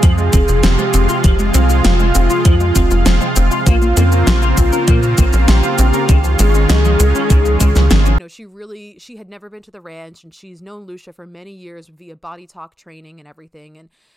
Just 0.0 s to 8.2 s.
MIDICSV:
0, 0, Header, 1, 7, 480
1, 0, Start_track
1, 0, Key_signature, -4, "minor"
1, 0, Tempo, 606061
1, 983, Time_signature, 4, 2, 24, 8
1, 6482, End_track
2, 0, Start_track
2, 0, Title_t, "Soft synth lead"
2, 0, Program_c, 0, 80
2, 0, Note_on_c, 0, 68, 105
2, 503, Note_on_c, 0, 67, 103
2, 515, Note_off_c, 0, 68, 0
2, 1127, Note_off_c, 0, 67, 0
2, 1224, Note_on_c, 0, 65, 109
2, 2807, Note_off_c, 0, 65, 0
2, 2904, Note_on_c, 0, 65, 108
2, 3527, Note_off_c, 0, 65, 0
2, 3625, Note_on_c, 0, 65, 102
2, 4248, Note_off_c, 0, 65, 0
2, 4344, Note_on_c, 0, 67, 104
2, 5064, Note_on_c, 0, 68, 105
2, 5076, Note_off_c, 0, 67, 0
2, 6482, Note_off_c, 0, 68, 0
2, 6482, End_track
3, 0, Start_track
3, 0, Title_t, "Clean electric guitar"
3, 0, Program_c, 1, 27
3, 23, Note_on_c, 1, 53, 104
3, 83, Note_off_c, 1, 53, 0
3, 264, Note_on_c, 1, 53, 77
3, 299, Note_off_c, 1, 53, 0
3, 503, Note_on_c, 1, 60, 108
3, 563, Note_off_c, 1, 60, 0
3, 622, Note_on_c, 1, 60, 96
3, 658, Note_off_c, 1, 60, 0
3, 863, Note_on_c, 1, 65, 76
3, 923, Note_off_c, 1, 65, 0
3, 983, Note_on_c, 1, 53, 104
3, 1043, Note_off_c, 1, 53, 0
3, 1224, Note_on_c, 1, 53, 81
3, 1259, Note_off_c, 1, 53, 0
3, 1463, Note_on_c, 1, 60, 102
3, 1523, Note_off_c, 1, 60, 0
3, 1584, Note_on_c, 1, 60, 104
3, 1619, Note_off_c, 1, 60, 0
3, 1824, Note_on_c, 1, 65, 77
3, 1883, Note_off_c, 1, 65, 0
3, 1943, Note_on_c, 1, 53, 107
3, 2003, Note_off_c, 1, 53, 0
3, 2182, Note_on_c, 1, 53, 78
3, 2218, Note_off_c, 1, 53, 0
3, 2423, Note_on_c, 1, 60, 103
3, 2483, Note_off_c, 1, 60, 0
3, 2542, Note_on_c, 1, 60, 100
3, 2578, Note_off_c, 1, 60, 0
3, 2781, Note_on_c, 1, 65, 78
3, 2842, Note_off_c, 1, 65, 0
3, 2901, Note_on_c, 1, 58, 108
3, 2962, Note_off_c, 1, 58, 0
3, 3142, Note_on_c, 1, 58, 80
3, 3178, Note_off_c, 1, 58, 0
3, 3382, Note_on_c, 1, 65, 107
3, 3442, Note_off_c, 1, 65, 0
3, 3503, Note_on_c, 1, 65, 102
3, 3539, Note_off_c, 1, 65, 0
3, 3742, Note_on_c, 1, 70, 78
3, 3802, Note_off_c, 1, 70, 0
3, 3863, Note_on_c, 1, 58, 110
3, 3923, Note_off_c, 1, 58, 0
3, 4103, Note_on_c, 1, 58, 73
3, 4139, Note_off_c, 1, 58, 0
3, 4342, Note_on_c, 1, 65, 104
3, 4402, Note_off_c, 1, 65, 0
3, 4462, Note_on_c, 1, 65, 99
3, 4498, Note_off_c, 1, 65, 0
3, 4702, Note_on_c, 1, 70, 80
3, 4762, Note_off_c, 1, 70, 0
3, 4823, Note_on_c, 1, 49, 101
3, 4883, Note_off_c, 1, 49, 0
3, 5063, Note_on_c, 1, 49, 80
3, 5099, Note_off_c, 1, 49, 0
3, 5302, Note_on_c, 1, 56, 103
3, 5362, Note_off_c, 1, 56, 0
3, 5421, Note_on_c, 1, 56, 98
3, 5458, Note_off_c, 1, 56, 0
3, 5661, Note_on_c, 1, 61, 81
3, 5722, Note_off_c, 1, 61, 0
3, 5781, Note_on_c, 1, 49, 105
3, 5842, Note_off_c, 1, 49, 0
3, 6020, Note_on_c, 1, 49, 97
3, 6081, Note_off_c, 1, 49, 0
3, 6262, Note_on_c, 1, 49, 85
3, 6323, Note_off_c, 1, 49, 0
3, 6382, Note_on_c, 1, 49, 74
3, 6419, Note_off_c, 1, 49, 0
3, 6482, End_track
4, 0, Start_track
4, 0, Title_t, "Synth arpeggio sound"
4, 0, Program_c, 2, 84
4, 22, Note_on_c, 2, 53, 84
4, 64, Note_off_c, 2, 53, 0
4, 144, Note_on_c, 2, 56, 79
4, 185, Note_off_c, 2, 56, 0
4, 264, Note_on_c, 2, 60, 101
4, 333, Note_off_c, 2, 60, 0
4, 384, Note_on_c, 2, 65, 77
4, 453, Note_off_c, 2, 65, 0
4, 503, Note_on_c, 2, 53, 87
4, 544, Note_off_c, 2, 53, 0
4, 622, Note_on_c, 2, 56, 79
4, 664, Note_off_c, 2, 56, 0
4, 742, Note_on_c, 2, 60, 98
4, 812, Note_off_c, 2, 60, 0
4, 863, Note_on_c, 2, 65, 78
4, 932, Note_off_c, 2, 65, 0
4, 983, Note_on_c, 2, 53, 81
4, 1025, Note_off_c, 2, 53, 0
4, 1103, Note_on_c, 2, 56, 80
4, 1145, Note_off_c, 2, 56, 0
4, 1223, Note_on_c, 2, 60, 104
4, 1292, Note_off_c, 2, 60, 0
4, 1343, Note_on_c, 2, 65, 79
4, 1412, Note_off_c, 2, 65, 0
4, 1463, Note_on_c, 2, 53, 85
4, 1504, Note_off_c, 2, 53, 0
4, 1583, Note_on_c, 2, 56, 82
4, 1624, Note_off_c, 2, 56, 0
4, 1703, Note_on_c, 2, 60, 102
4, 1772, Note_off_c, 2, 60, 0
4, 1823, Note_on_c, 2, 65, 79
4, 1893, Note_off_c, 2, 65, 0
4, 1943, Note_on_c, 2, 53, 83
4, 1985, Note_off_c, 2, 53, 0
4, 2064, Note_on_c, 2, 56, 74
4, 2105, Note_off_c, 2, 56, 0
4, 2182, Note_on_c, 2, 60, 101
4, 2252, Note_off_c, 2, 60, 0
4, 2303, Note_on_c, 2, 65, 79
4, 2372, Note_off_c, 2, 65, 0
4, 2423, Note_on_c, 2, 53, 85
4, 2465, Note_off_c, 2, 53, 0
4, 2543, Note_on_c, 2, 56, 75
4, 2585, Note_off_c, 2, 56, 0
4, 2663, Note_on_c, 2, 60, 99
4, 2732, Note_off_c, 2, 60, 0
4, 2783, Note_on_c, 2, 65, 82
4, 2852, Note_off_c, 2, 65, 0
4, 2902, Note_on_c, 2, 53, 87
4, 2944, Note_off_c, 2, 53, 0
4, 3023, Note_on_c, 2, 58, 78
4, 3065, Note_off_c, 2, 58, 0
4, 3144, Note_on_c, 2, 60, 105
4, 3213, Note_off_c, 2, 60, 0
4, 3263, Note_on_c, 2, 61, 82
4, 3333, Note_off_c, 2, 61, 0
4, 3384, Note_on_c, 2, 53, 86
4, 3425, Note_off_c, 2, 53, 0
4, 3503, Note_on_c, 2, 58, 80
4, 3545, Note_off_c, 2, 58, 0
4, 3623, Note_on_c, 2, 60, 105
4, 3693, Note_off_c, 2, 60, 0
4, 3743, Note_on_c, 2, 61, 82
4, 3813, Note_off_c, 2, 61, 0
4, 3864, Note_on_c, 2, 53, 88
4, 3905, Note_off_c, 2, 53, 0
4, 3985, Note_on_c, 2, 58, 81
4, 4025, Note_off_c, 2, 58, 0
4, 4104, Note_on_c, 2, 60, 102
4, 4173, Note_off_c, 2, 60, 0
4, 4223, Note_on_c, 2, 61, 77
4, 4293, Note_off_c, 2, 61, 0
4, 4343, Note_on_c, 2, 53, 85
4, 4385, Note_off_c, 2, 53, 0
4, 4463, Note_on_c, 2, 58, 76
4, 4504, Note_off_c, 2, 58, 0
4, 4583, Note_on_c, 2, 60, 103
4, 4653, Note_off_c, 2, 60, 0
4, 4703, Note_on_c, 2, 61, 79
4, 4772, Note_off_c, 2, 61, 0
4, 4821, Note_on_c, 2, 51, 81
4, 4864, Note_off_c, 2, 51, 0
4, 4943, Note_on_c, 2, 53, 76
4, 4985, Note_off_c, 2, 53, 0
4, 5062, Note_on_c, 2, 56, 105
4, 5132, Note_off_c, 2, 56, 0
4, 5182, Note_on_c, 2, 61, 83
4, 5252, Note_off_c, 2, 61, 0
4, 5302, Note_on_c, 2, 51, 86
4, 5344, Note_off_c, 2, 51, 0
4, 5424, Note_on_c, 2, 53, 81
4, 5465, Note_off_c, 2, 53, 0
4, 5543, Note_on_c, 2, 56, 105
4, 5612, Note_off_c, 2, 56, 0
4, 5663, Note_on_c, 2, 61, 78
4, 5732, Note_off_c, 2, 61, 0
4, 5784, Note_on_c, 2, 51, 86
4, 5825, Note_off_c, 2, 51, 0
4, 5904, Note_on_c, 2, 53, 81
4, 5945, Note_off_c, 2, 53, 0
4, 6023, Note_on_c, 2, 56, 100
4, 6093, Note_off_c, 2, 56, 0
4, 6145, Note_on_c, 2, 61, 80
4, 6213, Note_off_c, 2, 61, 0
4, 6265, Note_on_c, 2, 51, 87
4, 6306, Note_off_c, 2, 51, 0
4, 6384, Note_on_c, 2, 53, 80
4, 6425, Note_off_c, 2, 53, 0
4, 6482, End_track
5, 0, Start_track
5, 0, Title_t, "Analog synth pad"
5, 0, Program_c, 3, 89
5, 0, Note_on_c, 3, 48, 87
5, 0, Note_on_c, 3, 53, 78
5, 0, Note_on_c, 3, 56, 81
5, 0, Note_on_c, 3, 65, 95
5, 2872, Note_off_c, 3, 48, 0
5, 2872, Note_off_c, 3, 53, 0
5, 2872, Note_off_c, 3, 56, 0
5, 2904, Note_on_c, 3, 49, 87
5, 2904, Note_on_c, 3, 58, 76
5, 2904, Note_on_c, 3, 60, 82
5, 4804, Note_off_c, 3, 49, 0
5, 4804, Note_off_c, 3, 58, 0
5, 4804, Note_off_c, 3, 60, 0
5, 4825, Note_on_c, 3, 56, 78
5, 4825, Note_on_c, 3, 61, 76
5, 4826, Note_on_c, 3, 51, 86
5, 6482, Note_off_c, 3, 51, 0
5, 6482, Note_off_c, 3, 56, 0
5, 6482, Note_off_c, 3, 61, 0
5, 6482, Note_off_c, 3, 65, 0
5, 6482, End_track
6, 0, Start_track
6, 0, Title_t, "Analog synth bass"
6, 0, Program_c, 4, 38
6, 23, Note_on_c, 4, 41, 96
6, 235, Note_off_c, 4, 41, 0
6, 263, Note_on_c, 4, 29, 86
6, 369, Note_off_c, 4, 29, 0
6, 382, Note_on_c, 4, 29, 90
6, 488, Note_off_c, 4, 29, 0
6, 502, Note_on_c, 4, 29, 102
6, 608, Note_off_c, 4, 29, 0
6, 742, Note_on_c, 4, 29, 91
6, 848, Note_off_c, 4, 29, 0
6, 983, Note_on_c, 4, 29, 97
6, 1194, Note_off_c, 4, 29, 0
6, 1223, Note_on_c, 4, 36, 91
6, 1435, Note_off_c, 4, 36, 0
6, 1463, Note_on_c, 4, 29, 102
6, 1675, Note_off_c, 4, 29, 0
6, 1704, Note_on_c, 4, 29, 99
6, 1809, Note_off_c, 4, 29, 0
6, 1943, Note_on_c, 4, 41, 91
6, 2154, Note_off_c, 4, 41, 0
6, 2183, Note_on_c, 4, 29, 86
6, 2288, Note_off_c, 4, 29, 0
6, 2303, Note_on_c, 4, 29, 85
6, 2408, Note_off_c, 4, 29, 0
6, 2422, Note_on_c, 4, 29, 101
6, 2528, Note_off_c, 4, 29, 0
6, 2663, Note_on_c, 4, 29, 89
6, 2768, Note_off_c, 4, 29, 0
6, 2902, Note_on_c, 4, 34, 96
6, 3114, Note_off_c, 4, 34, 0
6, 3143, Note_on_c, 4, 41, 88
6, 3354, Note_off_c, 4, 41, 0
6, 3382, Note_on_c, 4, 34, 103
6, 3594, Note_off_c, 4, 34, 0
6, 3622, Note_on_c, 4, 34, 97
6, 3728, Note_off_c, 4, 34, 0
6, 3863, Note_on_c, 4, 46, 94
6, 4074, Note_off_c, 4, 46, 0
6, 4103, Note_on_c, 4, 34, 84
6, 4209, Note_off_c, 4, 34, 0
6, 4223, Note_on_c, 4, 34, 88
6, 4329, Note_off_c, 4, 34, 0
6, 4342, Note_on_c, 4, 34, 104
6, 4448, Note_off_c, 4, 34, 0
6, 4583, Note_on_c, 4, 34, 93
6, 4688, Note_off_c, 4, 34, 0
6, 4823, Note_on_c, 4, 37, 103
6, 5035, Note_off_c, 4, 37, 0
6, 5064, Note_on_c, 4, 32, 89
6, 5275, Note_off_c, 4, 32, 0
6, 5303, Note_on_c, 4, 37, 98
6, 5514, Note_off_c, 4, 37, 0
6, 5542, Note_on_c, 4, 37, 94
6, 5648, Note_off_c, 4, 37, 0
6, 5783, Note_on_c, 4, 37, 103
6, 5994, Note_off_c, 4, 37, 0
6, 6023, Note_on_c, 4, 37, 82
6, 6129, Note_off_c, 4, 37, 0
6, 6146, Note_on_c, 4, 37, 107
6, 6250, Note_off_c, 4, 37, 0
6, 6265, Note_on_c, 4, 32, 105
6, 6475, Note_off_c, 4, 32, 0
6, 6482, End_track
7, 0, Start_track
7, 0, Title_t, "Drums"
7, 22, Note_on_c, 9, 42, 92
7, 22, Note_on_c, 9, 82, 37
7, 23, Note_on_c, 9, 36, 124
7, 102, Note_off_c, 9, 36, 0
7, 102, Note_off_c, 9, 42, 0
7, 102, Note_off_c, 9, 82, 0
7, 142, Note_on_c, 9, 82, 18
7, 222, Note_off_c, 9, 82, 0
7, 262, Note_on_c, 9, 42, 63
7, 262, Note_on_c, 9, 82, 66
7, 263, Note_on_c, 9, 36, 104
7, 341, Note_off_c, 9, 42, 0
7, 341, Note_off_c, 9, 82, 0
7, 342, Note_off_c, 9, 36, 0
7, 382, Note_on_c, 9, 82, 29
7, 461, Note_off_c, 9, 82, 0
7, 502, Note_on_c, 9, 38, 119
7, 502, Note_on_c, 9, 42, 91
7, 502, Note_on_c, 9, 82, 39
7, 582, Note_off_c, 9, 38, 0
7, 582, Note_off_c, 9, 42, 0
7, 582, Note_off_c, 9, 82, 0
7, 622, Note_on_c, 9, 82, 20
7, 701, Note_off_c, 9, 82, 0
7, 742, Note_on_c, 9, 42, 67
7, 742, Note_on_c, 9, 82, 69
7, 821, Note_off_c, 9, 42, 0
7, 821, Note_off_c, 9, 82, 0
7, 862, Note_on_c, 9, 82, 28
7, 941, Note_off_c, 9, 82, 0
7, 983, Note_on_c, 9, 36, 118
7, 983, Note_on_c, 9, 42, 83
7, 983, Note_on_c, 9, 82, 37
7, 1062, Note_off_c, 9, 36, 0
7, 1062, Note_off_c, 9, 42, 0
7, 1062, Note_off_c, 9, 82, 0
7, 1102, Note_on_c, 9, 82, 20
7, 1182, Note_off_c, 9, 82, 0
7, 1222, Note_on_c, 9, 42, 62
7, 1222, Note_on_c, 9, 82, 72
7, 1301, Note_off_c, 9, 42, 0
7, 1301, Note_off_c, 9, 82, 0
7, 1342, Note_on_c, 9, 82, 30
7, 1422, Note_off_c, 9, 82, 0
7, 1462, Note_on_c, 9, 38, 115
7, 1462, Note_on_c, 9, 42, 89
7, 1462, Note_on_c, 9, 82, 38
7, 1541, Note_off_c, 9, 38, 0
7, 1541, Note_off_c, 9, 42, 0
7, 1541, Note_off_c, 9, 82, 0
7, 1582, Note_on_c, 9, 82, 19
7, 1661, Note_off_c, 9, 82, 0
7, 1702, Note_on_c, 9, 42, 65
7, 1702, Note_on_c, 9, 82, 72
7, 1781, Note_off_c, 9, 42, 0
7, 1781, Note_off_c, 9, 82, 0
7, 1821, Note_on_c, 9, 82, 30
7, 1901, Note_off_c, 9, 82, 0
7, 1941, Note_on_c, 9, 42, 86
7, 1941, Note_on_c, 9, 82, 39
7, 1943, Note_on_c, 9, 36, 114
7, 2021, Note_off_c, 9, 42, 0
7, 2021, Note_off_c, 9, 82, 0
7, 2022, Note_off_c, 9, 36, 0
7, 2062, Note_on_c, 9, 82, 19
7, 2141, Note_off_c, 9, 82, 0
7, 2183, Note_on_c, 9, 36, 59
7, 2183, Note_on_c, 9, 42, 65
7, 2183, Note_on_c, 9, 82, 71
7, 2262, Note_off_c, 9, 36, 0
7, 2262, Note_off_c, 9, 42, 0
7, 2262, Note_off_c, 9, 82, 0
7, 2303, Note_on_c, 9, 82, 31
7, 2382, Note_off_c, 9, 82, 0
7, 2422, Note_on_c, 9, 38, 116
7, 2422, Note_on_c, 9, 42, 94
7, 2422, Note_on_c, 9, 82, 39
7, 2502, Note_off_c, 9, 38, 0
7, 2502, Note_off_c, 9, 42, 0
7, 2502, Note_off_c, 9, 82, 0
7, 2543, Note_on_c, 9, 82, 20
7, 2622, Note_off_c, 9, 82, 0
7, 2663, Note_on_c, 9, 42, 66
7, 2663, Note_on_c, 9, 82, 74
7, 2742, Note_off_c, 9, 42, 0
7, 2742, Note_off_c, 9, 82, 0
7, 2783, Note_on_c, 9, 82, 30
7, 2862, Note_off_c, 9, 82, 0
7, 2903, Note_on_c, 9, 36, 113
7, 2903, Note_on_c, 9, 42, 89
7, 2903, Note_on_c, 9, 82, 41
7, 2982, Note_off_c, 9, 36, 0
7, 2982, Note_off_c, 9, 42, 0
7, 2982, Note_off_c, 9, 82, 0
7, 3024, Note_on_c, 9, 82, 20
7, 3104, Note_off_c, 9, 82, 0
7, 3144, Note_on_c, 9, 42, 67
7, 3144, Note_on_c, 9, 82, 74
7, 3223, Note_off_c, 9, 42, 0
7, 3223, Note_off_c, 9, 82, 0
7, 3264, Note_on_c, 9, 82, 29
7, 3343, Note_off_c, 9, 82, 0
7, 3383, Note_on_c, 9, 38, 118
7, 3383, Note_on_c, 9, 42, 92
7, 3383, Note_on_c, 9, 82, 41
7, 3462, Note_off_c, 9, 38, 0
7, 3462, Note_off_c, 9, 42, 0
7, 3462, Note_off_c, 9, 82, 0
7, 3503, Note_on_c, 9, 82, 19
7, 3582, Note_off_c, 9, 82, 0
7, 3622, Note_on_c, 9, 42, 66
7, 3622, Note_on_c, 9, 82, 71
7, 3623, Note_on_c, 9, 36, 56
7, 3702, Note_off_c, 9, 36, 0
7, 3702, Note_off_c, 9, 42, 0
7, 3702, Note_off_c, 9, 82, 0
7, 3742, Note_on_c, 9, 82, 31
7, 3821, Note_off_c, 9, 82, 0
7, 3862, Note_on_c, 9, 42, 92
7, 3862, Note_on_c, 9, 82, 42
7, 3863, Note_on_c, 9, 36, 112
7, 3941, Note_off_c, 9, 42, 0
7, 3941, Note_off_c, 9, 82, 0
7, 3942, Note_off_c, 9, 36, 0
7, 3982, Note_on_c, 9, 82, 20
7, 4061, Note_off_c, 9, 82, 0
7, 4101, Note_on_c, 9, 42, 67
7, 4101, Note_on_c, 9, 82, 74
7, 4103, Note_on_c, 9, 36, 95
7, 4180, Note_off_c, 9, 42, 0
7, 4180, Note_off_c, 9, 82, 0
7, 4182, Note_off_c, 9, 36, 0
7, 4221, Note_on_c, 9, 82, 31
7, 4300, Note_off_c, 9, 82, 0
7, 4341, Note_on_c, 9, 38, 113
7, 4341, Note_on_c, 9, 42, 90
7, 4341, Note_on_c, 9, 82, 39
7, 4420, Note_off_c, 9, 38, 0
7, 4420, Note_off_c, 9, 42, 0
7, 4420, Note_off_c, 9, 82, 0
7, 4461, Note_on_c, 9, 82, 21
7, 4540, Note_off_c, 9, 82, 0
7, 4581, Note_on_c, 9, 42, 69
7, 4581, Note_on_c, 9, 82, 77
7, 4661, Note_off_c, 9, 42, 0
7, 4661, Note_off_c, 9, 82, 0
7, 4702, Note_on_c, 9, 82, 31
7, 4781, Note_off_c, 9, 82, 0
7, 4822, Note_on_c, 9, 42, 90
7, 4822, Note_on_c, 9, 82, 41
7, 4823, Note_on_c, 9, 36, 115
7, 4901, Note_off_c, 9, 42, 0
7, 4901, Note_off_c, 9, 82, 0
7, 4902, Note_off_c, 9, 36, 0
7, 4942, Note_on_c, 9, 82, 21
7, 5021, Note_off_c, 9, 82, 0
7, 5062, Note_on_c, 9, 42, 70
7, 5062, Note_on_c, 9, 82, 74
7, 5141, Note_off_c, 9, 42, 0
7, 5141, Note_off_c, 9, 82, 0
7, 5183, Note_on_c, 9, 82, 31
7, 5262, Note_off_c, 9, 82, 0
7, 5303, Note_on_c, 9, 38, 111
7, 5303, Note_on_c, 9, 42, 95
7, 5303, Note_on_c, 9, 82, 43
7, 5382, Note_off_c, 9, 38, 0
7, 5382, Note_off_c, 9, 42, 0
7, 5382, Note_off_c, 9, 82, 0
7, 5423, Note_on_c, 9, 82, 21
7, 5502, Note_off_c, 9, 82, 0
7, 5543, Note_on_c, 9, 42, 69
7, 5543, Note_on_c, 9, 82, 75
7, 5622, Note_off_c, 9, 42, 0
7, 5622, Note_off_c, 9, 82, 0
7, 5664, Note_on_c, 9, 82, 31
7, 5743, Note_off_c, 9, 82, 0
7, 5783, Note_on_c, 9, 36, 118
7, 5783, Note_on_c, 9, 42, 95
7, 5783, Note_on_c, 9, 82, 42
7, 5862, Note_off_c, 9, 36, 0
7, 5863, Note_off_c, 9, 42, 0
7, 5863, Note_off_c, 9, 82, 0
7, 5903, Note_on_c, 9, 82, 21
7, 5982, Note_off_c, 9, 82, 0
7, 6023, Note_on_c, 9, 36, 58
7, 6023, Note_on_c, 9, 42, 68
7, 6023, Note_on_c, 9, 82, 73
7, 6102, Note_off_c, 9, 36, 0
7, 6102, Note_off_c, 9, 42, 0
7, 6102, Note_off_c, 9, 82, 0
7, 6143, Note_on_c, 9, 38, 36
7, 6143, Note_on_c, 9, 82, 33
7, 6222, Note_off_c, 9, 38, 0
7, 6222, Note_off_c, 9, 82, 0
7, 6262, Note_on_c, 9, 38, 114
7, 6262, Note_on_c, 9, 42, 93
7, 6262, Note_on_c, 9, 82, 44
7, 6341, Note_off_c, 9, 38, 0
7, 6341, Note_off_c, 9, 42, 0
7, 6341, Note_off_c, 9, 82, 0
7, 6382, Note_on_c, 9, 82, 22
7, 6461, Note_off_c, 9, 82, 0
7, 6482, End_track
0, 0, End_of_file